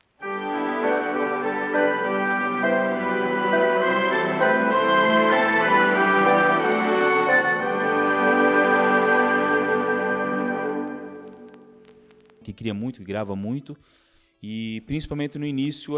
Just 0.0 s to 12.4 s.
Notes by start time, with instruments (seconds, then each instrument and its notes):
0.22 double bass section G1, cello section G2, viola section D3 B3, french horn section B3 D4, violin section D4 G4 G5, oboe G4, trumpet G4
0.52 double bass section B1, cello section B2, oboe E4, trumpet E4, violin section E5
0.83 double bass section A1, cello section A2, bassoon D4, trumpet F#4, oboe F#4, clarinet B4, violin section F#5, flute section G6
1.13 double bass section B1, cello section B2, viola section G3, violin section B3 G4 G5, oboe G4, trumpet G4
1.43 double bass section G1, cello section G2, oboe A4, trumpet A4, violin section A5
1.74 double bass section F#1, cello section F#2, bassoon D4, oboe B4, clarinet B4, trumpet B4, violin section B5, flute section G6
2.03 double bass section E1, cello section E2, viola section G3, french horn section G3 E4, violin section B3 G4 G5, oboe G4, trumpet G4
2.34 double bass section F#1, cello section F#2
2.63 double bass section G1, cello section G2, bassoon E4, clarinet B4, oboe C5, trumpet C5, violin section C6, flute section G6
2.93 double bass section F#1, cello section F#2, viola section F#3, oboe B4, trumpet B4, violin section B5
3.23 double bass section E1, cello section E2
3.52 cello section D2, double bass section D2, bassoon E4, clarinet B4, flute section G6
3.81 double bass section C2, cello section C2, violin section C4 E4 C6, oboe C5, trumpet C5
4.12 double bass section E1, cello section E2, oboe A4, trumpet A4, violin section A5
4.40 cello section D2, double bass section D2, bassoon C4, oboe B4, trumpet B4, clarinet E5, violin section B5, flute section G6
4.70 double bass section C2, cello section C2, viola section E3 A3, violin section A3 E4 C6, french horn section A3, oboe C5, trumpet C5
5.02 cello section D2, double bass section D2
5.30 double bass section E1, cello section E2, bassoon C4, oboe A4, trumpet A4, clarinet E5, violin section A5, flute section A6
5.62 cello section D2, double bass section D2, timpani D3, viola section G3, violin section B3 G4 B5, french horn section B3 D4, oboe B4, trumpet B4
5.94 double bass section F#1, cello section F#2, oboe G4, trumpet G4, violin section G5
6.26 double bass section E1, cello section E2, bassoon B3, clarinet D5, flute section G6
6.58 cello section D2, double bass section D2, viola section D3 F#3, french horn section C4, violin section D4 A4 F#5, oboe F#4, trumpet F#4
6.69 timpani D3
6.77 timpani D3
6.94 double bass section F#1, cello section F#2, timpani D3
7.02 timpani D3
7.11 timpani D3
7.20 timpani D3
7.27 double bass section E1, cello section E2, timpani D3, bassoon C4, clarinet D5, flute section A6
7.37 timpani D3
7.46 timpani D3
7.54 timpani D3
7.61 double bass section G1, cello section G2, timpani G2, viola section D3 B3, bassoon B3, french horn section B3 D4, violin section D4 B4 G5, trumpet G4, clarinet D5, oboe G5, flute section G6
7.70 timpani G2
7.76 timpani G2
7.82 timpani G2
7.88 timpani G2
7.95 timpani G2
8.01 timpani G2
8.08 timpani G2
8.15 timpani G2
8.22 timpani G2
8.28 timpani G2
8.34 timpani G2
8.41 timpani G2
8.48 timpani G2
8.54 timpani G2
8.61 timpani G2
8.68 timpani G2
8.74 timpani G2
8.81 timpani G2
8.88 timpani G2
8.94 timpani G2
9.01 timpani G2
9.07 timpani G2
9.14 timpani G2
9.20 timpani G2
9.26 timpani G2
9.33 timpani G2
9.40 timpani G2
9.46 timpani G2
9.52 timpani G2
9.59 timpani G2
9.65 timpani G2
9.71 timpani G2
9.78 timpani G2
9.84 timpani G2
9.91 timpani G2
9.98 timpani G2
10.04 timpani G2
10.11 timpani G2
10.17 timpani G2
10.23 timpani G2
10.30 timpani G2
10.37 timpani G2
10.43 timpani G2
10.49 timpani G2
10.56 timpani G2